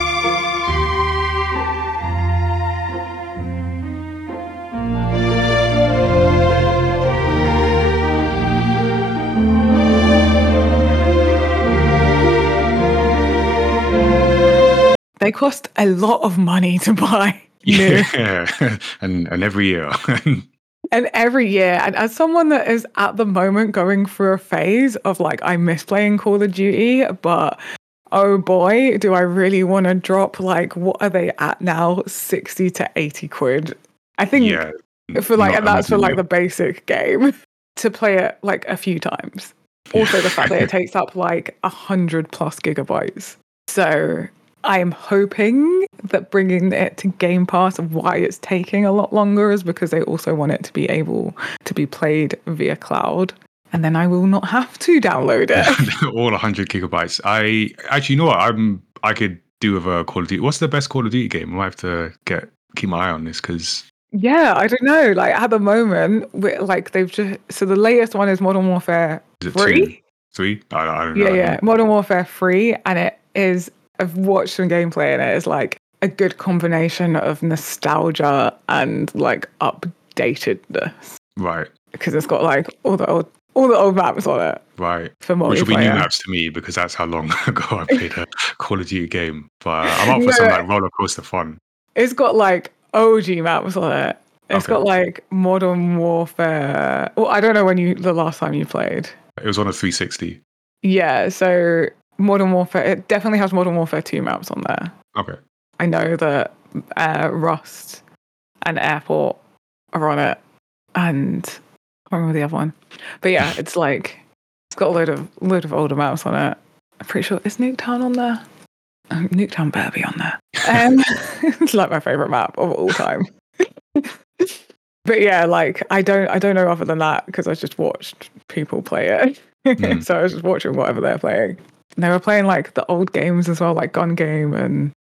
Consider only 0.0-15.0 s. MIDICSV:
0, 0, Header, 1, 6, 480
1, 0, Start_track
1, 0, Key_signature, -2, "major"
1, 0, Tempo, 862069
1, 618, Tempo, 906344
1, 1105, Time_signature, 6, 3, 24, 8
1, 2538, Tempo, 789474
1, 3498, Tempo, 760456
1, 6858, Tempo, 748130
1, 8298, Tempo, 722892
1, 9009, End_track
2, 0, Start_track
2, 0, Title_t, "Violin section"
2, 0, Program_c, 0, 48
2, 0, Note_on_c, 0, 86, 111
2, 357, Note_off_c, 0, 86, 0
2, 367, Note_on_c, 0, 84, 90
2, 855, Note_on_c, 0, 81, 74
2, 856, Note_off_c, 0, 84, 0
2, 1103, Note_off_c, 0, 81, 0
2, 1103, Note_on_c, 0, 82, 65
2, 1824, Note_off_c, 0, 82, 0
2, 2539, Note_on_c, 0, 77, 73
2, 3953, Note_off_c, 0, 77, 0
2, 3977, Note_on_c, 0, 79, 73
2, 6107, Note_off_c, 0, 79, 0
2, 6133, Note_on_c, 0, 77, 76
2, 8288, Note_off_c, 0, 77, 0
2, 8295, Note_on_c, 0, 77, 73
2, 9009, Note_off_c, 0, 77, 0
2, 9009, End_track
3, 0, Start_track
3, 0, Title_t, "Violin section"
3, 0, Program_c, 1, 48
3, 128, Note_on_c, 1, 70, 65
3, 129, Note_off_c, 1, 70, 0
3, 129, Note_on_c, 1, 70, 65
3, 308, Note_off_c, 1, 70, 0
3, 857, Note_on_c, 1, 72, 58
3, 858, Note_on_c, 1, 70, 61
3, 1041, Note_off_c, 1, 70, 0
3, 1041, Note_off_c, 1, 72, 0
3, 1580, Note_on_c, 1, 70, 52
3, 1581, Note_on_c, 1, 72, 53
3, 1760, Note_off_c, 1, 70, 0
3, 1761, Note_off_c, 1, 72, 0
3, 2311, Note_on_c, 1, 69, 51
3, 2311, Note_on_c, 1, 72, 52
3, 2482, Note_off_c, 1, 69, 0
3, 2482, Note_off_c, 1, 72, 0
3, 2780, Note_on_c, 1, 74, 104
3, 3237, Note_off_c, 1, 74, 0
3, 3256, Note_on_c, 1, 72, 105
3, 3918, Note_off_c, 1, 72, 0
3, 3930, Note_on_c, 1, 72, 75
3, 3971, Note_on_c, 1, 70, 109
3, 3976, Note_off_c, 1, 72, 0
3, 4682, Note_on_c, 1, 67, 91
3, 4689, Note_off_c, 1, 70, 0
3, 5405, Note_off_c, 1, 67, 0
3, 5652, Note_on_c, 1, 74, 103
3, 6109, Note_off_c, 1, 74, 0
3, 6130, Note_on_c, 1, 72, 91
3, 6855, Note_off_c, 1, 72, 0
3, 6859, Note_on_c, 1, 70, 108
3, 7571, Note_off_c, 1, 70, 0
3, 7579, Note_on_c, 1, 70, 106
3, 8283, Note_off_c, 1, 70, 0
3, 8297, Note_on_c, 1, 72, 124
3, 9009, Note_off_c, 1, 72, 0
3, 9009, End_track
4, 0, Start_track
4, 0, Title_t, "Cello section"
4, 0, Program_c, 2, 48
4, 0, Note_on_c, 2, 65, 82
4, 358, Note_off_c, 2, 65, 0
4, 372, Note_on_c, 2, 67, 76
4, 1101, Note_on_c, 2, 65, 59
4, 1105, Note_off_c, 2, 67, 0
4, 1762, Note_off_c, 2, 65, 0
4, 1823, Note_on_c, 2, 60, 63
4, 2049, Note_off_c, 2, 60, 0
4, 2064, Note_on_c, 2, 63, 57
4, 2309, Note_on_c, 2, 65, 50
4, 2310, Note_off_c, 2, 63, 0
4, 2536, Note_off_c, 2, 65, 0
4, 3258, Note_on_c, 2, 65, 85
4, 3951, Note_off_c, 2, 65, 0
4, 3974, Note_on_c, 2, 67, 82
4, 4215, Note_off_c, 2, 67, 0
4, 4215, Note_on_c, 2, 65, 75
4, 4453, Note_off_c, 2, 65, 0
4, 4453, Note_on_c, 2, 67, 72
4, 4692, Note_off_c, 2, 67, 0
4, 4692, Note_on_c, 2, 58, 80
4, 5410, Note_off_c, 2, 58, 0
4, 5416, Note_on_c, 2, 60, 85
4, 6136, Note_off_c, 2, 60, 0
4, 6136, Note_on_c, 2, 63, 76
4, 6371, Note_off_c, 2, 63, 0
4, 6379, Note_on_c, 2, 65, 78
4, 6618, Note_off_c, 2, 65, 0
4, 6620, Note_on_c, 2, 67, 93
4, 7579, Note_on_c, 2, 65, 84
4, 7581, Note_off_c, 2, 67, 0
4, 7812, Note_off_c, 2, 65, 0
4, 7817, Note_on_c, 2, 67, 76
4, 8057, Note_off_c, 2, 67, 0
4, 8057, Note_on_c, 2, 65, 90
4, 9009, Note_off_c, 2, 65, 0
4, 9009, End_track
5, 0, Start_track
5, 0, Title_t, "Viola section"
5, 0, Program_c, 3, 48
5, 127, Note_on_c, 3, 53, 64
5, 127, Note_on_c, 3, 65, 57
5, 307, Note_off_c, 3, 53, 0
5, 307, Note_off_c, 3, 65, 0
5, 856, Note_on_c, 3, 60, 56
5, 856, Note_on_c, 3, 67, 57
5, 1040, Note_off_c, 3, 60, 0
5, 1040, Note_off_c, 3, 67, 0
5, 1579, Note_on_c, 3, 65, 47
5, 1580, Note_on_c, 3, 60, 50
5, 1760, Note_off_c, 3, 60, 0
5, 1760, Note_off_c, 3, 65, 0
5, 2310, Note_on_c, 3, 65, 52
5, 2311, Note_on_c, 3, 60, 52
5, 2482, Note_off_c, 3, 60, 0
5, 2482, Note_off_c, 3, 65, 0
5, 2535, Note_on_c, 3, 58, 73
5, 2657, Note_on_c, 3, 62, 61
5, 2776, Note_on_c, 3, 65, 61
5, 2778, Note_off_c, 3, 62, 0
5, 2893, Note_on_c, 3, 70, 63
5, 2898, Note_off_c, 3, 65, 0
5, 3015, Note_on_c, 3, 65, 62
5, 3017, Note_off_c, 3, 70, 0
5, 3134, Note_on_c, 3, 62, 64
5, 3138, Note_off_c, 3, 65, 0
5, 3249, Note_off_c, 3, 58, 0
5, 3257, Note_off_c, 3, 62, 0
5, 3257, Note_on_c, 3, 58, 71
5, 3374, Note_on_c, 3, 62, 62
5, 3378, Note_off_c, 3, 58, 0
5, 3495, Note_off_c, 3, 62, 0
5, 3495, Note_on_c, 3, 65, 61
5, 3617, Note_off_c, 3, 65, 0
5, 3617, Note_on_c, 3, 70, 60
5, 3736, Note_on_c, 3, 65, 63
5, 3738, Note_off_c, 3, 70, 0
5, 3854, Note_on_c, 3, 62, 63
5, 3857, Note_off_c, 3, 65, 0
5, 3976, Note_off_c, 3, 62, 0
5, 3976, Note_on_c, 3, 58, 66
5, 4088, Note_off_c, 3, 58, 0
5, 4095, Note_on_c, 3, 63, 61
5, 4215, Note_on_c, 3, 67, 63
5, 4216, Note_off_c, 3, 63, 0
5, 4335, Note_off_c, 3, 67, 0
5, 4341, Note_on_c, 3, 70, 62
5, 4455, Note_on_c, 3, 67, 59
5, 4457, Note_off_c, 3, 70, 0
5, 4573, Note_off_c, 3, 67, 0
5, 4578, Note_on_c, 3, 63, 68
5, 4695, Note_off_c, 3, 63, 0
5, 4696, Note_on_c, 3, 58, 65
5, 4814, Note_off_c, 3, 58, 0
5, 4821, Note_on_c, 3, 63, 63
5, 4937, Note_off_c, 3, 63, 0
5, 4941, Note_on_c, 3, 67, 62
5, 5057, Note_off_c, 3, 67, 0
5, 5058, Note_on_c, 3, 70, 64
5, 5175, Note_off_c, 3, 70, 0
5, 5179, Note_on_c, 3, 67, 65
5, 5295, Note_off_c, 3, 67, 0
5, 5299, Note_on_c, 3, 63, 62
5, 5412, Note_on_c, 3, 57, 67
5, 5414, Note_off_c, 3, 57, 0
5, 5414, Note_on_c, 3, 57, 76
5, 5415, Note_off_c, 3, 63, 0
5, 5535, Note_on_c, 3, 60, 64
5, 5652, Note_on_c, 3, 63, 66
5, 5653, Note_off_c, 3, 60, 0
5, 5771, Note_off_c, 3, 63, 0
5, 5776, Note_on_c, 3, 65, 64
5, 5894, Note_off_c, 3, 65, 0
5, 5896, Note_on_c, 3, 63, 64
5, 6015, Note_off_c, 3, 63, 0
5, 6015, Note_on_c, 3, 60, 67
5, 6124, Note_off_c, 3, 57, 0
5, 6132, Note_on_c, 3, 57, 71
5, 6134, Note_off_c, 3, 60, 0
5, 6253, Note_off_c, 3, 57, 0
5, 6257, Note_on_c, 3, 60, 66
5, 6374, Note_on_c, 3, 63, 69
5, 6376, Note_off_c, 3, 60, 0
5, 6495, Note_off_c, 3, 63, 0
5, 6496, Note_on_c, 3, 65, 67
5, 6614, Note_on_c, 3, 63, 67
5, 6616, Note_off_c, 3, 65, 0
5, 6735, Note_off_c, 3, 63, 0
5, 6738, Note_on_c, 3, 60, 67
5, 6858, Note_off_c, 3, 60, 0
5, 6864, Note_on_c, 3, 53, 77
5, 6864, Note_on_c, 3, 58, 71
5, 6974, Note_off_c, 3, 53, 0
5, 6980, Note_off_c, 3, 58, 0
5, 6988, Note_on_c, 3, 58, 63
5, 7105, Note_off_c, 3, 58, 0
5, 7107, Note_on_c, 3, 62, 66
5, 7225, Note_off_c, 3, 62, 0
5, 7230, Note_on_c, 3, 65, 66
5, 7346, Note_off_c, 3, 65, 0
5, 7351, Note_on_c, 3, 62, 63
5, 7466, Note_off_c, 3, 62, 0
5, 7476, Note_on_c, 3, 58, 72
5, 7587, Note_off_c, 3, 58, 0
5, 7590, Note_on_c, 3, 53, 76
5, 7702, Note_on_c, 3, 58, 67
5, 7703, Note_off_c, 3, 53, 0
5, 7819, Note_off_c, 3, 58, 0
5, 7822, Note_on_c, 3, 62, 68
5, 7939, Note_off_c, 3, 62, 0
5, 7948, Note_on_c, 3, 65, 65
5, 8063, Note_off_c, 3, 65, 0
5, 8068, Note_on_c, 3, 62, 61
5, 8183, Note_off_c, 3, 62, 0
5, 8185, Note_on_c, 3, 58, 63
5, 8301, Note_off_c, 3, 58, 0
5, 8306, Note_on_c, 3, 57, 69
5, 8308, Note_on_c, 3, 53, 70
5, 8417, Note_off_c, 3, 53, 0
5, 8422, Note_off_c, 3, 57, 0
5, 8430, Note_on_c, 3, 57, 66
5, 8546, Note_off_c, 3, 57, 0
5, 8547, Note_on_c, 3, 60, 63
5, 8664, Note_off_c, 3, 60, 0
5, 8671, Note_on_c, 3, 63, 60
5, 8785, Note_off_c, 3, 63, 0
5, 8785, Note_on_c, 3, 60, 61
5, 8901, Note_off_c, 3, 60, 0
5, 8903, Note_on_c, 3, 57, 61
5, 9009, Note_off_c, 3, 57, 0
5, 9009, End_track
6, 0, Start_track
6, 0, Title_t, "Double bass section"
6, 0, Program_c, 4, 48
6, 0, Note_on_c, 4, 38, 81
6, 242, Note_off_c, 4, 38, 0
6, 372, Note_on_c, 4, 39, 73
6, 972, Note_off_c, 4, 39, 0
6, 1101, Note_on_c, 4, 41, 69
6, 1695, Note_off_c, 4, 41, 0
6, 1822, Note_on_c, 4, 41, 63
6, 2417, Note_off_c, 4, 41, 0
6, 2539, Note_on_c, 4, 34, 82
6, 3141, Note_off_c, 4, 34, 0
6, 3257, Note_on_c, 4, 29, 78
6, 3856, Note_off_c, 4, 29, 0
6, 3978, Note_on_c, 4, 39, 86
6, 4572, Note_off_c, 4, 39, 0
6, 4691, Note_on_c, 4, 34, 76
6, 5291, Note_off_c, 4, 34, 0
6, 5415, Note_on_c, 4, 39, 81
6, 6015, Note_off_c, 4, 39, 0
6, 6134, Note_on_c, 4, 39, 82
6, 6737, Note_off_c, 4, 39, 0
6, 6861, Note_on_c, 4, 38, 87
6, 7462, Note_off_c, 4, 38, 0
6, 7577, Note_on_c, 4, 38, 88
6, 8176, Note_off_c, 4, 38, 0
6, 8295, Note_on_c, 4, 36, 84
6, 8897, Note_off_c, 4, 36, 0
6, 9009, End_track
0, 0, End_of_file